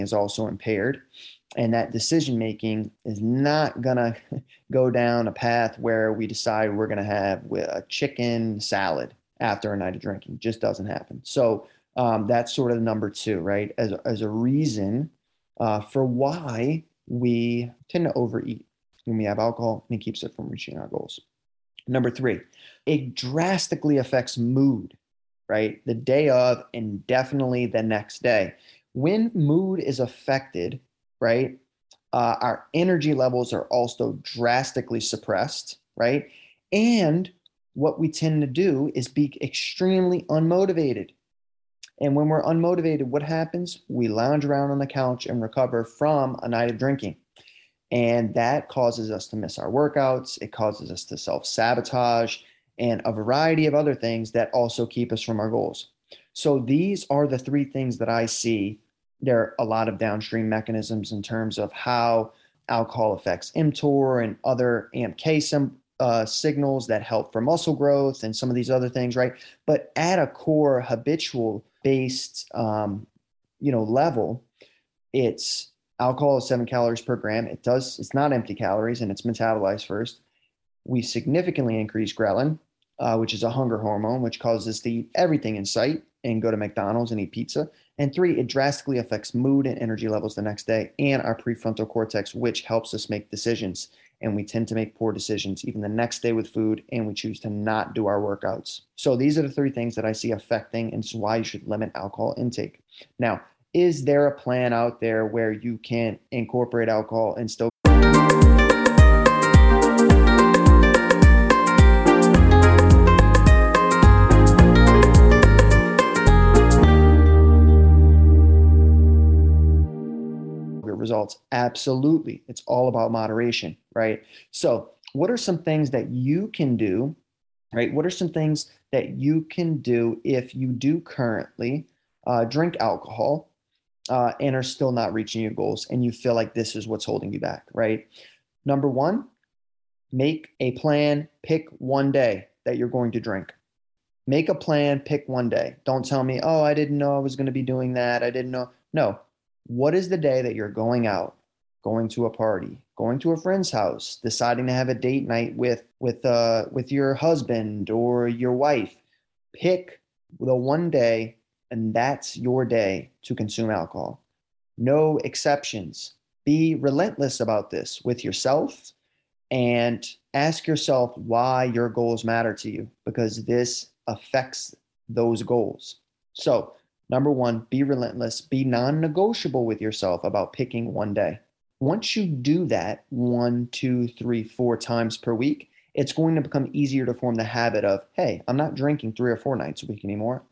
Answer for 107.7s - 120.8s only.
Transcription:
107.85 108.09 D#3 medium
107.85 108.09 A#3 medium
107.85 108.10 D4 medium
107.85 108.10 G4 medium
107.85 kick loud
107.85 cross-stick medium
107.85 shaker medium
108.02 108.70 A#4 medium
108.13 109.06 D#3 medium
108.13 109.06 A#3 medium
108.13 109.06 D4 medium
108.13 109.07 G4 medium
108.13 109.26 C5 medium
108.13 shaker medium
108.30 cross-stick medium
108.30 shaker medium
108.42 kick medium
108.42 shaker medium
108.58 109.04 D5 medium
108.70 109.42 A#4 medium
108.70 cross-stick medium
108.70 shaker soft
108.86 cross-stick medium
108.86 shaker medium
108.98 110.06 D#5 medium
108.98 kick loud
108.98 shaker medium
109.26 110.38 C5 medium
109.26 cross-stick medium
109.26 shaker medium
109.42 110.26 A#4 medium
109.42 shaker medium
109.54 110.96 G4 medium
109.54 kick medium
109.54 shaker medium
109.70 109.82 A#3 medium
109.70 109.81 G4 medium
109.82 109.98 D4 medium
109.82 109.97 A#4 medium
109.82 shaker medium
109.98 110.09 A#3 medium
109.98 110.10 G4 medium
109.98 shaker medium
110.09 110.33 F3 medium
110.09 110.34 A#3 medium
110.09 110.34 D4 medium
110.09 110.34 G4 medium
110.09 kick loud
110.09 cross-stick medium
110.09 shaker medium
110.27 110.94 A#4 medium
110.37 111.30 F3 medium
110.37 111.30 A#3 medium
110.37 111.31 D4 medium
110.37 111.31 G4 medium
110.37 111.50 C5 medium
110.37 shaker soft
110.54 cross-stick medium
110.54 shaker medium
110.66 kick medium
110.66 shaker medium
110.83 111.22 D5 medium
110.94 111.67 A#4 medium
110.94 cross-stick medium
110.94 shaker soft
111.10 cross-stick medium
111.10 shaker medium
111.22 112.34 D5 medium
111.22 kick loud
111.22 shaker medium
111.50 112.69 C5 medium
111.50 cross-stick medium
111.50 shaker soft
111.67 112.62 A#4 medium
111.67 shaker medium
111.78 112.57 G4 medium
111.78 kick medium
111.78 shaker medium
112.05 112.29 F3 medium
112.05 112.30 A#3 medium
112.05 112.30 D4 medium
112.05 112.31 G4 medium
112.05 shaker medium
112.23 shaker medium
112.33 113.14 F1 loud
112.33 112.57 F3 medium
112.33 112.58 C4 medium
112.33 112.58 D#4 medium
112.33 112.59 G#4 medium
112.33 kick loud
112.33 cross-stick medium
112.33 shaker medium
112.51 113.19 G#4 medium
112.61 113.54 F3 medium
112.61 113.55 C4 medium
112.61 113.55 D#4 medium
112.61 113.56 G#4 medium
112.61 113.90 A#4 medium
112.61 shaker medium
112.78 cross-stick medium
112.78 shaker medium
112.90 kick medium
112.90 shaker medium
113.07 113.74 C5 medium
113.18 113.54 G#1 medium
113.18 114.03 G#4 medium
113.18 cross-stick medium
113.18 shaker soft
113.35 cross-stick medium
113.35 shaker medium
113.46 114.54 D#5 medium
113.46 kick loud
113.46 shaker medium
113.75 114.87 C5 medium
113.75 cross-stick medium
113.75 shaker soft
113.91 114.75 A#4 medium
113.91 shaker medium
114.03 114.25 G1 loud
114.03 115.39 G#4 medium
114.03 kick medium
114.03 shaker medium
114.29 114.53 G#1 medium
114.29 114.54 F3 medium
114.29 114.54 C4 medium
114.29 114.54 D#4 medium
114.29 114.55 G#4 medium
114.29 shaker medium
114.47 shaker medium
114.57 115.39 A#1 medium
114.57 114.82 F3 medium
114.57 114.82 A#3 medium
114.57 114.82 D4 medium
114.57 114.83 G#4 medium
114.57 kick loud
114.57 cross-stick medium
114.57 shaker medium
114.75 115.43 A#4 medium
114.85 115.78 F3 medium
114.85 115.79 A#3 medium
114.85 115.79 D4 medium
114.85 114.95 G4 medium
114.85 115.99 C5 medium
114.85 shaker medium
114.94 115.83 G#4 medium
115.03 cross-stick medium
115.03 shaker medium
115.15 kick medium
115.15 shaker medium
115.31 115.71 D5 medium
115.43 115.78 G#1 loud
115.43 116.15 A#4 medium
115.43 cross-stick medium
115.43 shaker soft
115.59 cross-stick loud
115.59 shaker medium
115.71 116.82 D5 medium
115.71 shaker medium
115.99 117.18 C5 medium
115.99 cross-stick medium
115.99 shaker medium
116.15 117.43 A#4 medium
116.15 shaker medium
116.27 116.56 F1 medium
116.27 116.89 G#4 medium
116.27 shaker medium
116.54 116.77 A#1 medium
116.54 116.78 F3 medium
116.54 116.78 A#3 medium
116.54 116.79 D4 medium
116.54 116.79 G#4 medium
116.54 shaker medium
116.71 shaker medium
116.78 119.79 D#3 medium
116.78 119.83 A#3 medium
116.83 119.83 D#2 loud
116.83 119.86 D4 medium
116.83 118.47 G4 medium
116.88 119.89 G4 medium

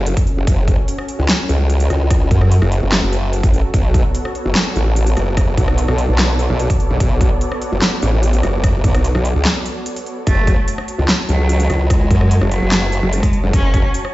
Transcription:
0.00 0.15 F#1 loud
0.00 3.70 C#4 medium
0.00 10.23 F#4 medium
0.00 10.23 A4 medium
0.06 closed hi-hat medium
0.17 kick loud
0.17 closed hi-hat medium
0.27 closed hi-hat soft
0.37 0.46 F#1 loud
0.47 0.76 F#1 loud
0.47 kick loud
0.47 closed hi-hat medium
0.68 kick loud
0.68 closed hi-hat medium
0.88 closed hi-hat medium
0.98 cross-stick medium
1.09 closed hi-hat medium
1.19 1.27 C#2 loud
1.29 snare loud
1.29 clap medium
1.29 closed hi-hat medium
1.49 1.89 C#2 loud
1.49 closed hi-hat medium
1.70 closed hi-hat medium
1.80 closed hi-hat medium
1.90 2.29 C#2 loud
1.90 cross-stick medium
1.90 closed hi-hat soft
2.11 kick loud
2.11 cross-stick medium
2.11 closed hi-hat medium
2.31 2.60 F#2 loud
2.31 kick loud
2.31 closed hi-hat soft
2.41 cross-stick medium
2.51 closed hi-hat medium
2.62 2.81 F#1 loud
2.62 cross-stick medium
2.72 closed hi-hat medium
2.82 3.01 F#1 loud
2.92 snare loud
2.92 clap medium
2.92 closed hi-hat medium
3.03 3.42 F#1 loud
3.13 closed hi-hat medium
3.33 closed hi-hat medium
3.43 3.62 A1 loud
3.43 kick loud
3.43 closed hi-hat medium
3.53 closed hi-hat soft
3.74 4.03 B1 loud
3.74 10.23 B3 medium
3.74 10.23 C#5 medium
3.74 10.23 D5 medium
3.74 kick loud
3.74 closed hi-hat medium
3.94 kick loud
3.94 closed hi-hat medium
4.15 closed hi-hat medium
4.25 cross-stick medium
4.35 closed hi-hat medium
4.45 4.54 F#1 loud
4.55 snare loud
4.55 clap medium
4.55 closed hi-hat medium
4.76 5.15 A1 loud
4.76 closed hi-hat medium
4.96 closed hi-hat medium
5.07 closed hi-hat medium
5.17 5.56 F#1 medium
5.17 cross-stick medium
5.17 closed hi-hat soft
5.37 kick loud
5.37 cross-stick medium
5.37 closed hi-hat medium
5.57 5.87 B1 loud
5.57 kick loud
5.57 closed hi-hat medium
5.68 cross-stick medium
5.78 closed hi-hat medium
5.88 6.07 B1 loud
5.88 cross-stick medium
5.98 closed hi-hat medium
6.09 6.48 B1 loud
6.19 snare loud
6.19 clap medium
6.19 closed hi-hat medium
6.39 closed hi-hat medium
6.50 6.68 B1 loud
6.60 closed hi-hat medium
6.70 kick loud
6.70 closed hi-hat medium
6.80 closed hi-hat soft
6.90 6.99 B1 loud
7.00 7.30 B1 loud
7.00 kick loud
7.00 closed hi-hat medium
7.21 kick loud
7.21 closed hi-hat medium
7.41 closed hi-hat medium
7.52 cross-stick medium
7.62 closed hi-hat medium
7.72 7.80 F#1 loud
7.82 snare loud
7.82 clap medium
7.82 closed hi-hat medium
8.02 8.42 A1 loud
8.02 closed hi-hat medium
8.23 closed hi-hat medium
8.33 closed hi-hat medium
8.43 8.82 F#1 loud
8.43 cross-stick medium
8.43 closed hi-hat soft
8.64 kick loud
8.64 cross-stick medium
8.64 closed hi-hat medium
8.84 9.13 B1 loud
8.84 kick loud
8.84 closed hi-hat medium
8.94 cross-stick medium
8.94 closed hi-hat soft
9.04 closed hi-hat medium
9.15 9.34 B1 loud
9.15 cross-stick medium
9.25 closed hi-hat medium
9.35 9.45 C#2 loud
9.45 snare loud
9.45 clap medium
9.45 closed hi-hat medium
9.66 closed hi-hat medium
9.86 closed hi-hat medium
9.96 closed hi-hat medium
10.06 closed hi-hat soft
10.27 10.56 F#1 loud
10.27 10.60 A3 loud
10.27 14.13 F#4 medium
10.27 14.13 C#5 loud
10.27 14.13 A5 medium
10.27 kick loud
10.27 closed hi-hat medium
10.47 kick loud
10.47 closed hi-hat medium
10.68 closed hi-hat medium
10.78 cross-stick medium
10.88 closed hi-hat medium
10.99 11.07 C#2 loud
11.09 snare loud
11.09 clap medium
11.09 closed hi-hat medium
11.29 11.68 C#2 loud
11.29 11.82 F#3 loud
11.29 closed hi-hat medium
11.49 closed hi-hat medium
11.60 closed hi-hat medium
11.70 12.09 C#2 loud
11.70 cross-stick medium
11.70 closed hi-hat soft
11.90 12.43 G#3 loud
11.90 kick loud
11.90 cross-stick medium
11.90 closed hi-hat medium
12.11 12.40 F#2 loud
12.11 kick loud
12.11 closed hi-hat medium
12.21 cross-stick medium
12.31 closed hi-hat medium
12.41 12.60 F#1 loud
12.41 cross-stick medium
12.51 13.05 F#3 loud
12.51 closed hi-hat medium
12.62 13.01 F#1 loud
12.72 snare loud
12.72 clap loud
12.72 closed hi-hat medium
12.92 closed hi-hat medium
13.03 13.21 F#1 loud
13.13 13.45 G#3 medium
13.13 closed hi-hat medium
13.23 kick loud
13.23 closed hi-hat medium
13.33 closed hi-hat soft
13.43 13.52 F#1 loud
13.53 13.83 F#1 loud
13.53 13.86 C#4 loud
13.53 kick loud
13.53 closed hi-hat medium
13.74 kick loud
13.74 closed hi-hat medium
13.94 closed hi-hat medium
14.05 cross-stick medium

